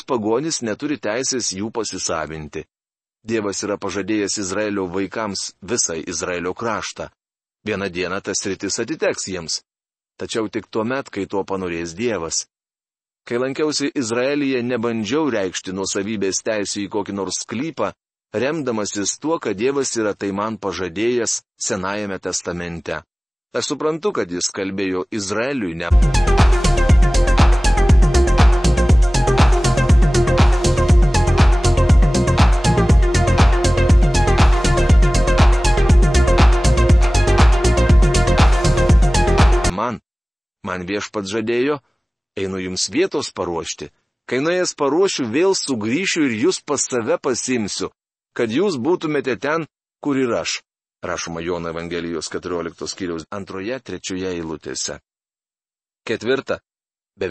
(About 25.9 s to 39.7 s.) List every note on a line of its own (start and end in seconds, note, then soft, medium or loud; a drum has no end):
25.90 39.70 F4 medium
25.90 39.70 A#4 medium
25.90 39.70 D#5 medium
25.90 30.24 G5 medium
26.02 26.11 F5 medium
26.02 mid tom medium
26.02 ride soft
26.02 shaker soft
26.14 26.23 F1 medium
26.14 26.24 G#5 loud
26.14 open hi-hat loud
26.14 ride medium
26.14 shaker medium
26.27 26.35 F1 medium
26.27 26.36 G4 loud
26.27 shaker soft
26.39 26.48 D#1 loud
26.39 26.45 F4 medium
26.39 kick loud
26.39 snare loud
26.39 clap loud
26.39 open hi-hat medium
26.39 shaker medium
26.52 26.62 F4 loud
26.52 snare medium
26.52 shaker soft
26.64 26.73 D#1 medium
26.64 26.74 F4 loud
26.64 cross-stick medium
26.64 open hi-hat loud
26.64 mid tom medium
26.64 ride medium
26.64 shaker medium
26.77 26.85 D#1 medium
26.77 26.87 C5 loud
26.77 ride soft
26.77 shaker soft
26.89 26.98 F1 loud
26.89 26.95 F5 loud
26.89 kick loud
26.89 ride medium
26.89 shaker medium
27.02 27.14 F4 loud
27.02 mid tom medium
27.02 shaker soft
27.14 27.23 F1 medium
27.14 27.20 C5 medium
27.14 open hi-hat loud
27.14 ride medium
27.14 shaker medium
27.27 27.35 F1 medium
27.27 27.33 C5 loud
27.27 shaker soft
27.39 27.48 F1 medium
27.39 27.49 F4 medium
27.39 kick loud
27.39 snare loud
27.39 clap loud
27.39 ride medium
27.39 shaker medium
27.52 27.61 F5 medium
27.52 cross-stick medium
27.52 shaker soft
27.64 27.73 F1 medium
27.64 27.74 G#5 loud
27.64 open hi-hat loud
27.64 ride medium
27.64 shaker medium
27.77 27.85 F1 medium
27.77 27.86 G4 loud
27.77 shaker soft
27.89 27.98 F1 loud
27.89 27.95 F4 medium
27.89 kick loud
27.89 ride medium
27.89 shaker medium
28.02 28.11 F4 loud
28.02 mid tom medium
28.02 shaker soft
28.14 28.23 C2 medium
28.14 28.24 F4 loud
28.14 open hi-hat loud
28.14 ride medium
28.14 shaker medium
28.27 28.35 F1 medium
28.27 28.36 C5 loud
28.27 shaker soft
28.39 28.48 A#1 loud
28.39 28.45 F5 loud
28.39 kick loud
28.39 cross-stick medium
28.39 snare loud
28.39 clap loud
28.39 ride medium
28.39 shaker medium
28.52 28.64 F4 loud
28.52 shaker soft
28.64 28.73 A#1 medium
28.64 28.70 C5 medium
28.64 open hi-hat loud
28.64 mid tom medium
28.64 ride medium
28.64 shaker medium
28.77 28.85 A#1 medium
28.77 28.83 C5 loud
28.77 shaker soft
28.89 28.98 F1 loud
28.89 28.99 F4 medium
28.89 kick loud
28.89 ride medium
28.89 shaker medium
29.02 29.11 F5 medium
29.02 ride soft
29.02 shaker soft
29.14 29.23 F1 medium
29.14 29.24 G#5 loud
29.14 open hi-hat loud
29.14 ride medium
29.14 shaker medium
29.27 29.35 F1 medium
29.27 29.36 G4 loud
29.27 cross-stick medium
29.27 shaker soft
29.39 29.48 F1 loud
29.39 29.45 F4 medium
29.39 kick loud
29.39 snare loud
29.39 clap loud
29.39 open hi-hat medium
29.39 shaker medium
29.52 29.61 F4 loud
29.52 snare soft
29.52 shaker soft
29.64 29.73 F1 loud
29.64 29.74 F4 loud
29.64 open hi-hat loud
29.64 ride medium
29.64 shaker medium
29.77 29.85 F1 medium
29.77 29.87 C5 loud
29.77 ride soft
29.77 shaker soft
29.89 29.98 F1 loud
29.89 29.95 F4 medium
29.89 kick loud
29.89 ride medium
29.89 shaker medium
30.02 30.11 F4 medium
30.02 mid tom medium
30.02 ride soft
30.02 shaker soft
30.14 30.23 F1 medium
30.14 30.24 F4 loud
30.14 open hi-hat loud
30.14 ride medium
30.14 shaker medium
30.22 38.24 C6 medium
30.27 30.35 F1 medium
30.27 30.37 C5 loud
30.27 cross-stick medium
30.27 shaker soft
30.39 30.48 D#1 loud
30.39 30.45 F5 loud
30.39 kick loud
30.39 snare loud
30.39 clap loud
30.39 open hi-hat medium
30.39 shaker medium
30.52 30.64 F4 loud
30.52 snare soft
30.52 shaker soft
30.64 30.73 D#1 medium
30.64 30.70 C5 medium
30.64 open hi-hat loud
30.64 mid tom medium
30.64 ride medium
30.64 shaker medium
30.76 30.85 D#1 medium
30.76 30.83 C5 loud
30.76 ride soft
30.76 shaker soft
30.88 30.98 F1 loud
30.88 30.99 F4 medium
30.88 kick loud
30.88 ride medium
30.88 shaker medium
31.02 31.12 F5 medium
31.02 mid tom medium
31.02 shaker soft
31.14 31.23 F1 medium
31.14 31.24 G#5 loud
31.14 cross-stick medium
31.14 open hi-hat loud
31.14 ride medium
31.14 shaker medium
31.27 31.35 F1 medium
31.27 31.37 G4 loud
31.27 shaker soft
31.39 31.48 F1 medium
31.39 31.45 F4 medium
31.39 kick loud
31.39 snare loud
31.39 clap loud
31.39 ride medium
31.39 shaker medium
31.52 31.61 F4 loud
31.52 shaker soft
31.63 31.73 F1 loud
31.63 31.74 F4 loud
31.63 open hi-hat loud
31.63 ride medium
31.63 shaker medium
31.77 31.85 F1 medium
31.77 31.86 C5 loud
31.77 shaker soft
31.89 31.98 F1 loud
31.89 31.95 F5 loud
31.89 kick loud
31.89 ride medium
31.89 shaker medium
32.02 32.14 F4 loud
32.02 cross-stick medium
32.02 mid tom medium
32.02 shaker soft
32.14 32.23 C2 medium
32.14 32.20 C5 medium
32.14 open hi-hat medium
32.14 ride medium
32.14 shaker medium
32.27 32.35 F1 medium
32.27 32.33 C5 loud
32.27 shaker soft
32.39 32.48 A#1 loud
32.39 32.49 F4 medium
32.39 kick loud
32.39 snare loud
32.39 clap loud
32.39 ride medium
32.39 shaker medium
32.52 32.61 F5 medium
32.52 shaker soft
32.64 32.73 A#1 medium
32.64 32.74 G#5 loud
32.64 open hi-hat loud
32.64 mid tom medium
32.64 ride medium
32.64 shaker medium
32.77 32.85 A#1 medium
32.77 32.87 G4 loud
32.77 shaker soft
32.89 32.98 F1 loud
32.89 32.95 F4 medium
32.89 kick loud
32.89 cross-stick medium
32.89 ride medium
32.89 shaker medium
33.02 33.12 F4 loud
33.02 shaker soft
33.14 33.23 F1 medium
33.14 33.24 F4 loud
33.14 open hi-hat loud
33.14 ride medium
33.14 shaker medium
33.27 33.35 F1 medium
33.27 33.37 C5 loud
33.27 shaker soft
33.39 33.48 F1 loud
33.39 33.45 F5 loud
33.39 kick loud
33.39 snare loud
33.39 clap loud
33.39 ride medium
33.39 shaker medium
33.52 33.64 F4 loud
33.52 ride soft
33.52 shaker soft
33.64 33.73 F1 loud
33.64 33.70 C5 medium
33.64 open hi-hat loud
33.64 ride medium
33.64 shaker medium
33.77 33.85 F1 medium
33.77 33.83 C5 loud
33.77 cross-stick medium
33.77 ride soft
33.77 shaker soft
33.89 33.98 F1 loud
33.89 33.99 F4 medium
33.89 kick loud
33.89 ride medium
33.89 shaker medium
34.01 34.12 F5 medium
34.01 mid tom medium
34.01 ride soft
34.01 shaker soft
34.14 34.23 F1 medium
34.14 34.24 G#5 loud
34.14 open hi-hat loud
34.14 ride medium
34.14 shaker medium
34.27 34.35 F1 medium
34.27 34.37 G4 loud
34.27 shaker soft
34.39 34.48 D#1 loud
34.39 34.45 F4 medium
34.39 kick loud
34.39 snare loud
34.39 clap loud
34.39 open hi-hat medium
34.39 shaker medium
34.52 34.61 F4 loud
34.52 snare medium
34.52 shaker soft
34.64 34.73 D#1 medium
34.64 34.74 F4 loud
34.64 cross-stick soft
34.64 open hi-hat loud
34.64 mid tom medium
34.64 ride medium
34.64 shaker medium
34.77 34.85 D#1 medium
34.77 34.86 C5 loud
34.77 ride soft
34.77 shaker soft
34.89 34.98 F1 loud
34.89 34.95 F5 loud
34.89 kick loud
34.89 ride medium
34.89 shaker medium
35.02 35.14 F4 loud
35.02 mid tom medium
35.02 shaker soft
35.14 35.23 F1 loud
35.14 35.20 C5 medium
35.14 open hi-hat loud
35.14 ride medium
35.14 shaker medium
35.27 35.35 F1 medium
35.27 35.33 C5 loud
35.27 shaker soft
35.39 35.48 F1 loud
35.39 35.49 F4 medium
35.39 kick loud
35.39 snare loud
35.39 clap loud
35.39 ride medium
35.39 shaker medium
35.52 35.62 F5 medium
35.52 cross-stick soft
35.52 shaker soft
35.64 35.73 F1 medium
35.64 35.74 G#5 loud
35.64 open hi-hat loud
35.64 ride medium
35.64 shaker medium
35.77 35.85 F1 medium
35.77 35.86 G4 loud
35.77 shaker soft
35.89 35.98 F1 loud
35.89 35.95 F4 medium
35.89 kick loud
35.89 ride medium
35.89 shaker medium
36.02 36.12 F4 loud
36.02 mid tom medium
36.02 shaker soft
36.14 36.23 C2 loud
36.14 36.24 F4 loud
36.14 open hi-hat loud
36.14 ride medium
36.14 shaker medium
36.27 36.35 F1 medium
36.27 36.37 C5 loud
36.27 shaker soft
36.39 36.48 A#1 loud
36.39 36.45 F5 loud
36.39 kick loud
36.39 cross-stick soft
36.39 snare loud
36.39 clap loud
36.39 ride medium
36.39 shaker medium
36.52 36.64 F4 loud
36.52 shaker soft
36.64 36.73 A#1 medium
36.64 36.70 C5 medium
36.64 open hi-hat loud
36.64 mid tom medium
36.64 ride medium
36.64 shaker medium
36.77 36.85 A#1 medium
36.77 36.83 C5 loud
36.77 shaker soft
36.89 36.98 G1 loud
36.89 36.99 F4 medium
36.89 kick loud
36.89 ride medium
36.89 shaker medium
37.02 37.12 F5 medium
37.02 clap soft
37.02 shaker soft
37.14 37.23 G1 loud
37.14 37.24 G#5 loud
37.14 open hi-hat loud
37.14 shaker medium
37.27 37.35 G1 medium
37.27 37.36 G4 loud
37.27 cross-stick soft
37.27 shaker soft
37.39 37.48 A#1 loud
37.39 37.45 F4 medium
37.39 kick loud
37.39 snare loud
37.39 clap loud
37.39 open hi-hat medium
37.39 ride medium
37.39 shaker medium
37.52 37.61 F4 loud
37.52 ride soft
37.52 shaker soft
37.64 37.73 A#1 loud
37.64 37.74 F4 loud
37.64 open hi-hat loud
37.64 ride medium
37.64 shaker medium
37.77 37.85 A#1 medium
37.77 37.86 C5 loud
37.77 ride soft
37.77 shaker soft
37.89 37.98 F1 loud
37.89 37.95 F4 medium
37.89 kick loud
37.89 ride medium
37.89 shaker medium
38.02 38.11 F4 loud
38.02 mid tom medium
38.02 ride soft
38.02 shaker soft
38.14 38.23 F1 medium
38.14 38.24 F4 loud
38.14 open hi-hat loud
38.14 ride medium
38.14 shaker medium
38.22 39.70 G5 medium
38.27 38.35 F1 medium
38.27 38.36 C5 loud
38.27 cross-stick soft
38.27 shaker soft
38.39 38.48 D#1 loud
38.39 38.45 F5 loud
38.39 kick loud
38.39 snare loud
38.39 clap loud
38.39 open hi-hat medium
38.39 shaker medium
38.52 38.64 F4 loud
38.52 snare soft
38.52 shaker soft
38.64 38.73 D#1 medium
38.64 38.70 C5 medium
38.64 open hi-hat loud
38.64 mid tom medium
38.64 ride medium
38.64 shaker medium
38.77 38.85 D#1 medium
38.77 38.83 C5 loud
38.77 ride soft
38.77 shaker soft
38.89 38.98 F1 loud
38.89 38.99 F4 medium
38.89 kick loud
38.89 ride medium
38.89 shaker medium
39.02 39.11 F5 medium
39.02 mid tom medium
39.02 shaker soft
39.14 39.23 F1 loud
39.14 39.24 G#5 loud
39.14 cross-stick soft
39.14 open hi-hat loud
39.14 ride medium
39.14 shaker medium
39.27 39.35 F1 medium
39.27 39.36 G4 loud
39.27 shaker soft
39.39 39.48 F1 loud
39.39 39.45 F4 medium
39.39 kick loud
39.39 snare loud
39.39 clap loud
39.39 ride medium
39.39 shaker medium
39.52 39.61 F4 loud
39.52 shaker soft
39.64 39.70 F1 medium
39.64 39.70 F4 loud
39.64 open hi-hat loud
39.64 ride medium
39.64 shaker medium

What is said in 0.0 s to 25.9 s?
pagonis neturi teisės jų pasisavinti. Dievas yra pažadėjęs Izraelio vaikams visą Izraelio kraštą. Vieną dieną tas rytis atiteks jiems tačiau tik tuo met, kai to panorės Dievas. Kai lankiausi Izraelyje, nebandžiau reikšti nuosavybės teisų į kokį nors sklypą, remdamasis tuo, kad Dievas yra tai man pažadėjęs Senajame testamente. Aš suprantu, kad jis kalbėjo Izraeliui, ne